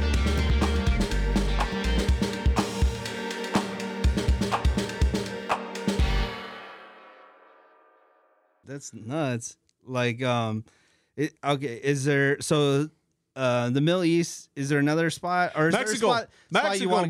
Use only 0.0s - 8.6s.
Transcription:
Already playing: sub bass D2, string section G3 A#3 D4 A#4
0.02 distorted electric guitar D4
0.14 distorted electric guitar G3, kick, ride, low conga
0.26 snare
0.37 distorted electric guitar C4, ride, muted conga, low conga
0.50 distorted electric guitar A#3, kick
0.62 snare, clap, ride
0.75 ride, high conga
0.86 sub bass F1, distorted electric guitar A#3, kick, ride
1.00 snare
1.11 sub bass G1, ride
1.36 snare, ride
1.49 distorted electric guitar G3
1.60 clap, ride
1.72 high conga
1.84 sub bass A#1, distorted electric guitar C4, ride
1.98 snare
2.08 kick, ride
2.22 snare
2.33 ride
2.46 kick
2.57 snare, clap, open hi-hat
2.81 kick, ride
2.95 ride
3.05 ride
3.30 ride
3.44 ride
3.55 snare, clap, ride
3.80 ride
4.04 kick, ride
4.17 snare
4.28 kick, ride
4.41 snare
4.52 clap, ride
4.65 kick, ride
4.77 snare
4.89 ride
5.01 kick, ride
5.14 snare
5.26 ride
5.50 clap
5.75 ride
5.87 snare
5.99 sub bass G1, string section G3 A#3 D4 A#4, distorted electric guitar G3, kick, crash

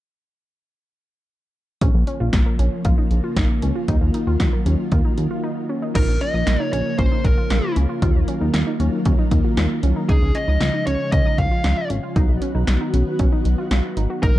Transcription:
1.81 analog synth bass A#1, string machine C#3 F3 A#3 F4, synth pluck C#4, kick, closed hi-hat
1.94 analog synth bass A#1
2.07 synth pluck C#4, closed hi-hat
2.20 analog synth bass A#1, synth pluck F4
2.33 analog synth bass A#1, kick, snare, closed hi-hat
2.46 synth pluck A#3
2.59 analog synth bass A#1, synth pluck C#4, closed hi-hat
2.85 analog synth bass A#1, synth pluck F4, kick, closed hi-hat
2.98 synth pluck D#4
3.11 analog synth bass A#1, closed hi-hat
3.24 synth pluck F4
3.37 analog synth bass A#1, synth pluck D#4, kick, snare, closed hi-hat
3.62 analog synth bass C#2, synth pluck C#4, closed hi-hat
3.75 synth pluck F4
3.88 analog synth bass D#2, string machine D#3 F#3, synth pluck D#4, kick, closed hi-hat
4.01 analog synth bass D#2
4.14 synth pluck D#4, closed hi-hat
4.27 analog synth bass D#2, synth pluck F4
4.40 analog synth bass D#2, kick, snare, closed hi-hat
4.53 synth pluck A#3
4.66 analog synth bass D#2, synth pluck C#4, closed hi-hat
4.92 analog synth bass D#2, synth pluck F4, kick, closed hi-hat
5.05 synth pluck D#4
5.18 analog synth bass D#2, closed hi-hat
5.31 synth pluck F4
5.44 synth pluck D#4
5.69 synth pluck C#4
5.82 synth pluck D#4
5.95 analog synth bass A#1, string machine C#3 F3 A#3 F4, synth pluck D#4, lead electric guitar A#4, kick, closed hi-hat, crash
6.08 analog synth bass A#1
6.21 synth pluck C#4, lead electric guitar D#5, closed hi-hat
6.34 analog synth bass A#1, synth pluck D#4
6.47 analog synth bass A#1, snare, closed hi-hat
6.60 synth pluck D#4
6.73 analog synth bass A#1, synth pluck C#4, lead electric guitar C#5, closed hi-hat
6.99 analog synth bass A#1, synth pluck C#4, lead electric guitar C5, kick, closed hi-hat
7.12 synth pluck D#4
7.24 analog synth bass A#1, lead electric guitar A#4, kick, closed hi-hat
7.38 synth pluck F4
7.50 analog synth bass A#1, synth pluck F4, snare, closed hi-hat
7.76 analog synth bass C#2, synth pluck C#4, closed hi-hat
7.89 synth pluck F4
8.02 analog synth bass D#2, string machine D#3 F#3 A#3, synth pluck F4, kick, closed hi-hat
8.15 analog synth bass D#2
8.28 synth pluck C#4, closed hi-hat
8.41 analog synth bass D#2, synth pluck D#4
8.54 analog synth bass D#2, snare, closed hi-hat
8.67 synth pluck D#4
8.80 analog synth bass D#2, synth pluck C#4, closed hi-hat
9.05 analog synth bass D#2, synth pluck C#4, kick, closed hi-hat
9.19 synth pluck D#4
9.31 analog synth bass D#2, kick, closed hi-hat
9.44 synth pluck F4
9.57 analog synth bass D#2, synth pluck F4, snare, closed hi-hat
9.83 analog synth bass C2, synth pluck C#4, closed hi-hat
9.96 synth pluck D#4
10.09 analog synth bass C#2, string machine C#3 F3 G#3, synth pluck D#4, lead electric guitar G#4, kick, closed hi-hat
10.22 analog synth bass C#2
10.35 synth pluck C#4, lead electric guitar D#5, closed hi-hat
10.48 analog synth bass C#2, synth pluck D#4
10.61 analog synth bass C#2, snare, closed hi-hat
10.74 synth pluck D#4
10.87 analog synth bass C#2, synth pluck C#4, lead electric guitar C#5, closed hi-hat
11.12 analog synth bass C#2, synth pluck C#4, lead electric guitar D#5, kick, closed hi-hat
11.25 synth pluck D#4
11.38 analog synth bass C#2, lead electric guitar F5, kick, closed hi-hat
11.51 synth pluck F4
11.64 analog synth bass C#2, synth pluck F4, snare, closed hi-hat
11.90 analog synth bass G#1, synth pluck C#4, closed hi-hat
12.03 synth pluck F4
12.16 analog synth bass B1, string machine D#3 F#3 B3 F#4, synth pluck D#4, kick, closed hi-hat
12.29 analog synth bass B1
12.42 synth pluck C#4, closed hi-hat
12.55 analog synth bass B1, synth pluck D#4
12.67 analog synth bass B1, snare, closed hi-hat
12.81 synth pluck D#4
12.94 analog synth bass B1, synth pluck C#4, closed hi-hat
13.19 analog synth bass B1, synth pluck C#4, kick, closed hi-hat
13.32 synth pluck D#4
13.45 analog synth bass B1, closed hi-hat
13.58 synth pluck F4
13.71 analog synth bass B1, synth pluck F4, snare, closed hi-hat
13.97 analog synth bass G#1, synth pluck D#4, closed hi-hat
14.10 synth pluck F#4
14.23 analog synth bass A#1, string machine C#3 F3 A#3 F4, synth pluck D#4, lead electric guitar A#4, kick, closed hi-hat
14.36 analog synth bass A#1

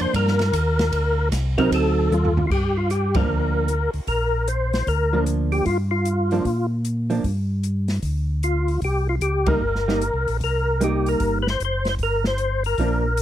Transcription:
Already playing: hollow-body jazz guitar F3 A#3 D4
0.01 tonewheel organ C5
0.14 tonewheel organ G2 A#4, kick, ride
0.27 snare
0.39 snare, ride
0.53 tonewheel organ D#2, kick, hi-hat pedal, ride
0.79 snare, ride
0.92 tonewheel organ D2, kick, ride
1.32 tonewheel organ C2, kick, snare, hi-hat pedal, ride
1.58 hollow-body jazz guitar F#3 C4 D#4, tonewheel organ A#4, kick, ride
1.71 tonewheel organ D2 A4, kick, ride
2.10 tonewheel organ D#2 F4, hi-hat pedal, high tom
2.25 floor tom
2.37 floor tom
2.47 tonewheel organ G2 F4, kick
2.51 tonewheel organ G4, crash
2.77 tonewheel organ F4
2.90 tonewheel organ G4, closed hi-hat
3.14 hollow-body jazz guitar F3 A#3 D4, tonewheel organ A#4, kick, ride
3.28 tonewheel organ D2
3.68 closed hi-hat
3.93 tonewheel organ D2, open hi-hat
4.07 tonewheel organ A#1 A#4, kick, open hi-hat
4.48 tonewheel organ C5, closed hi-hat
4.73 snare, open hi-hat
4.87 tonewheel organ D2 A#4, kick, open hi-hat
5.13 hollow-body jazz guitar F3 A#3 D4
5.26 closed hi-hat
5.52 tonewheel organ G4, open hi-hat
5.65 tonewheel organ G2 F4, kick, open hi-hat
5.91 tonewheel organ F4
6.05 closed hi-hat
6.31 hollow-body jazz guitar F3 A#3 D4, open hi-hat
6.45 tonewheel organ A#2, kick, open hi-hat
6.85 closed hi-hat
7.10 hollow-body jazz guitar F3 A#3 D4, open hi-hat
7.24 tonewheel organ G2, kick, open hi-hat
7.63 closed hi-hat
7.88 snare, open hi-hat
8.02 tonewheel organ D2, kick, open hi-hat
8.43 tonewheel organ F4, closed hi-hat
8.68 open hi-hat
8.82 tonewheel organ C2 G4, kick, open hi-hat
9.09 tonewheel organ F4
9.21 tonewheel organ C#2 G4, closed hi-hat
9.46 hollow-body jazz guitar G3 A#3 D#4, tonewheel organ A#4, kick, ride
9.61 tonewheel organ G1
9.75 snare
9.88 hollow-body jazz guitar G3 A#3 D#4, snare
10.01 closed hi-hat
10.14 tonewheel organ C2
10.28 tonewheel organ A#1, open hi-hat
10.40 tonewheel organ C2 A#4, kick, open hi-hat
10.81 hollow-body jazz guitar G3 A#3 D#4, tonewheel organ G4, closed hi-hat
11.06 tonewheel organ A#4, open hi-hat
11.20 tonewheel organ G1, kick, open hi-hat
11.42 tonewheel organ B4
11.47 tonewheel organ C5, snare
11.60 tonewheel organ F#1, closed hi-hat
11.65 tonewheel organ C5
11.85 snare, open hi-hat
11.89 tonewheel organ C5
11.99 tonewheel organ G1, kick, open hi-hat
12.03 tonewheel organ A#4
12.24 tonewheel organ C5, snare
12.38 closed hi-hat
12.64 tonewheel organ A#4, open hi-hat
12.78 tonewheel organ A#1, hollow-body jazz guitar F3 A#3 D4, kick, open hi-hat
13.17 closed hi-hat

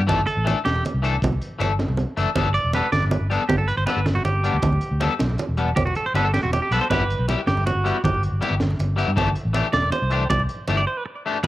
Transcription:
0.07 fingered electric bass G1, clean electric guitar E3 A3 D4 A4, kick, closed hi-hat, muted conga, high conga, low conga
0.19 low conga
0.27 clean electric guitar A4, closed hi-hat
0.37 fingered electric bass A1
0.45 clean electric guitar E3 A3 D4 A4, closed hi-hat, muted conga
0.65 fingered electric bass E1, clean electric guitar G4, snare, closed hi-hat, high conga
0.76 low conga
0.85 closed hi-hat, muted conga
0.94 fingered electric bass C2
1.02 clean electric guitar E3 A3 D4 A4, closed hi-hat
1.22 fingered electric bass C2, kick, closed hi-hat, muted conga, high conga, low conga
1.32 low conga
1.41 closed hi-hat
1.59 fingered electric bass G1, clean electric guitar E3 A3 D4 A4, closed hi-hat, muted conga
1.79 snare, closed hi-hat, high conga
1.88 fingered electric bass C2, low conga
1.97 closed hi-hat, muted conga
2.17 fingered electric bass F#1, clean electric guitar E3 A3 D4 A4, closed hi-hat
2.26 low conga
2.35 fingered electric bass G1, clean electric guitar G3 B3 D4 A4, kick, closed hi-hat, muted conga, high conga
2.45 low conga
2.54 clean electric guitar D5, closed hi-hat
2.64 fingered electric bass E1
2.73 clean electric guitar G3 B3 D4 A4 B4, closed hi-hat, muted conga
2.92 fingered electric bass G1, clean electric guitar D5, snare, closed hi-hat, high conga
3.02 low conga
3.11 closed hi-hat, muted conga
3.21 fingered electric bass G1
3.30 clean electric guitar G3 B3 D4 A4, closed hi-hat
3.40 low conga
3.49 fingered electric bass G1, clean electric guitar G4, kick, closed hi-hat, muted conga, high conga
3.58 clean electric guitar A4, low conga
3.68 clean electric guitar B4, closed hi-hat
3.78 fingered electric bass G1, clean electric guitar C5
3.86 clean electric guitar G3 B3 D4 A4 B4, closed hi-hat, muted conga
3.97 fingered electric bass G1
4.06 muted clean electric guitar stroke, snare, closed hi-hat, high conga
4.15 clean electric guitar F#4, low conga
4.25 fingered electric bass G1, clean electric guitar G4, closed hi-hat, muted conga
4.44 clean electric guitar G3 B3 D4, closed hi-hat
4.53 fingered electric bass D2
4.62 fingered electric bass D2, kick, closed hi-hat, muted conga, high conga
4.73 low conga
4.81 closed hi-hat
4.91 fingered electric bass D2
5.00 clean electric guitar G3 B3 D4 A4, closed hi-hat, muted conga
5.19 fingered electric bass B1, snare, closed hi-hat, high conga
5.30 low conga
5.38 closed hi-hat, muted conga
5.49 fingered electric bass E1
5.57 clean electric guitar G3 B3 D4, closed hi-hat
5.68 low conga
5.76 fingered electric bass E1, clean electric guitar G4, kick, closed hi-hat, muted conga, high conga
5.86 clean electric guitar F#4, low conga
5.95 clean electric guitar A4, closed hi-hat
6.06 clean electric guitar C5
6.14 fingered electric bass G1, clean electric guitar G3 B3 D4 A4 B4, snare, closed hi-hat, muted conga
6.25 clean electric guitar A4
6.33 clean electric guitar G4, snare, closed hi-hat, high conga
6.43 fingered electric bass E1, clean electric guitar F#4, low conga
6.53 clean electric guitar G4, closed hi-hat, muted conga
6.62 clean electric guitar G4
6.71 fingered electric bass B1, clean electric guitar G3 B3 D4 A4 B4, closed hi-hat
6.81 clean electric guitar C5
6.90 fingered electric bass G1, clean electric guitar G3 B3 E4 G4 B4, kick, closed hi-hat, muted conga, high conga
7.00 low conga
7.10 closed hi-hat
7.19 fingered electric bass B1
7.28 clean electric guitar G3 E4 G4, closed hi-hat, muted conga
7.47 fingered electric bass G1, clean electric guitar G4, snare, closed hi-hat, high conga
7.57 low conga
7.66 clean electric guitar F#4, closed hi-hat, muted conga
7.75 fingered electric bass G1
7.84 clean electric guitar G3 B3 E4 G4, closed hi-hat
7.95 low conga
8.04 fingered electric bass G1, clean electric guitar G4, kick, closed hi-hat, muted conga, high conga
8.14 low conga
8.23 closed hi-hat
8.32 fingered electric bass G1
8.41 clean electric guitar G3 B3 E4 G4, closed hi-hat, muted conga
8.51 fingered electric bass G1
8.60 snare, closed hi-hat, high conga
8.71 low conga
8.79 fingered electric bass G1, closed hi-hat, muted conga
8.96 clean electric guitar G3 B3 E4 G4, closed hi-hat
9.08 fingered electric bass G2
9.16 fingered electric bass G1, clean electric guitar E3 A3 D4 G4, kick, closed hi-hat, muted conga, high conga
9.27 low conga
9.35 closed hi-hat
9.45 fingered electric bass A1
9.53 clean electric guitar E3 A3 D4 G4, closed hi-hat, muted conga, low conga
9.73 fingered electric bass E1, clean electric guitar D5, snare, closed hi-hat, high conga
9.83 low conga
9.92 clean electric guitar C5, closed hi-hat, muted conga, low conga
10.02 fingered electric bass C2
10.10 clean electric guitar E3 A3 D4 G4, closed hi-hat, low conga
10.30 fingered electric bass C2, clean electric guitar D5, kick, closed hi-hat, muted conga, high conga
10.40 low conga
10.49 closed hi-hat
10.68 fingered electric bass G1, clean electric guitar E3 A3 D4 G4, closed hi-hat, muted conga
10.77 clean electric guitar D5
10.87 clean electric guitar C5
10.97 clean electric guitar B4
11.06 muted clean electric guitar stroke
11.26 clean electric guitar A3 D4 G4
11.43 fingered electric bass G1, clean electric guitar G3 B3 B4, kick, ride, muted conga, high conga

